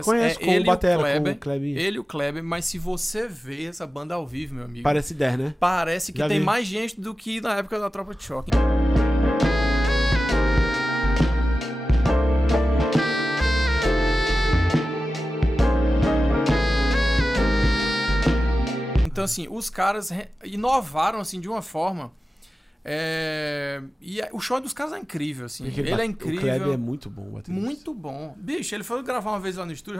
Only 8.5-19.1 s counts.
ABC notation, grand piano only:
X:1
M:4/4
L:1/16
Q:"Swing 16ths" 1/4=68
K:Bbdor
V:1 name="Grand piano"
[B,DEAc]2 [B,DEAB] [B,DEAc] [=A,^C=E^G=B]3 z [_B,_E=G_A=c]6- [B,EGAc] z | [B,=D=E=Ac]2 [B,DEA=d] [B,DEAc]4- [B,DEAc] [=A,_EFGc]6- [A,EFGc] z | [B,DEAc]2 [B,DEAe] [B,DEAB] [=A,^C=E^G=B]3 z [_A,=C_E=G_B]6- [A,CEGB] z |]